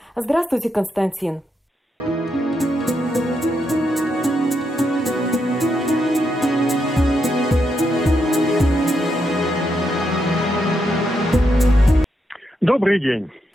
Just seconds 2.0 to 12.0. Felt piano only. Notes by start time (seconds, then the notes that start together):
2.06 E4
2.33 C#4
2.60 C#4
2.88 B3
3.15 B3
3.42 E4
3.70 D#4
4.24 C#4
4.79 C#4
5.06 B3
5.33 B3
5.61 E4
5.88 D#4
6.42 C#4
6.97 C#4
7.24 B3
7.51 B3
7.79 E4
8.06 D#4
8.60 C#4
11.33 B3
11.88 D#4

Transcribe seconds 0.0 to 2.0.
Здравствуйте, Константин.